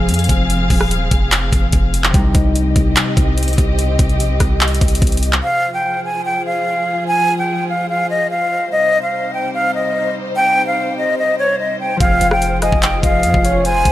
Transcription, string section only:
0.00 2.11 F3 medium
0.00 2.11 C4 medium
0.00 2.11 G#4 medium
0.00 2.11 F5 medium
2.14 5.40 C3 medium
2.14 5.40 C4 medium
2.14 5.40 G4 medium
2.14 5.40 D#5 loud
5.43 8.68 F3 medium
5.43 8.69 F4 medium
5.43 8.68 G#4 medium
5.43 13.91 C5 loud
8.72 11.97 C3 medium
8.72 11.97 G3 medium
8.72 11.97 D#4 medium
12.01 13.91 F3 medium
12.01 13.91 F4 medium
12.01 13.91 G#4 medium

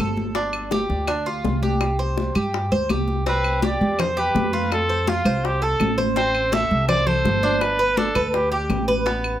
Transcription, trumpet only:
3.29 3.66 B4 loud
3.65 4.02 D5 medium
4.00 4.21 C5 medium
4.19 4.72 B4 medium
4.73 5.10 A4 loud
5.09 5.47 F4 medium
5.45 5.65 G4 medium
5.63 5.99 A4 loud
6.17 6.55 C5 loud
6.54 6.88 E5 loud
6.88 7.08 D5 loud
7.07 7.63 C5 loud
7.61 7.99 B4 loud
7.97 8.29 A4 medium
8.30 8.36 A4 medium
8.34 8.51 G4 medium
8.52 8.86 G4 medium

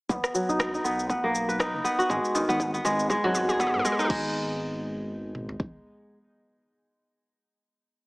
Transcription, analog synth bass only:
0.09 0.19 B1 loud
0.49 0.79 B1 loud
0.84 1.16 B1 loud
1.24 1.75 B1 medium
1.74 1.81 F#1 medium
2.10 2.19 G#1 loud
2.49 2.79 G#1 loud
2.85 3.16 G#1 loud
3.24 3.75 G#1 loud
3.74 3.81 G#2 loud
4.10 5.56 G#1 loud

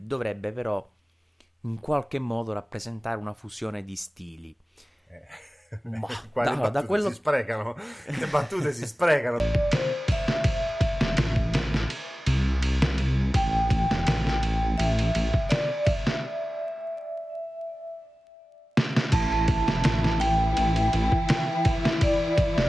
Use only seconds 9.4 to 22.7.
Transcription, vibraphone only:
9.40 9.75 D5 medium
9.73 9.89 C5 medium
10.12 11.51 E5 loud
13.36 14.83 G5 loud
14.78 15.46 E5 loud
15.49 15.87 D5 medium
15.85 17.99 E5 medium
19.13 20.17 A5 loud
20.20 21.69 G5 loud
21.65 22.02 E5 medium
22.03 22.68 D5 medium

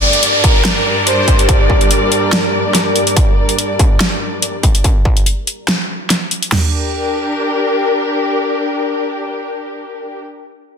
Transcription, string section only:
0.00 4.80 G2 medium
0.00 4.80 G3 medium
0.00 4.80 D4 medium
0.00 4.80 A#4 medium
0.00 4.80 D5 medium
6.52 10.19 D4 medium
6.52 10.19 G4 medium
6.52 10.19 A#4 medium

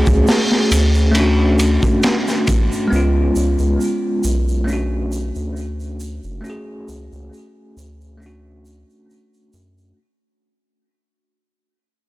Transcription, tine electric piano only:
0.00 1.05 A3 medium
0.00 1.07 C#4 medium
0.00 1.08 F#4 medium
0.00 1.09 G#4 medium
1.12 2.82 A3 medium
1.12 2.83 C#4 medium
1.17 2.84 D4 medium
1.17 2.86 F#4 medium
2.88 4.58 G#3 medium
2.88 4.59 B3 medium
2.93 4.61 C#4 medium
2.93 4.62 F4 medium
4.64 6.34 A3 medium
4.64 6.36 C#4 medium
4.70 6.37 D4 medium
4.70 6.39 F#4 medium
6.41 8.11 A3 medium
6.41 8.13 C#4 medium
6.47 8.14 F#4 medium
6.47 8.15 G#4 medium
8.18 9.87 A3 medium
8.18 9.89 C#4 medium
8.23 9.90 D4 medium
8.23 9.92 F#4 medium

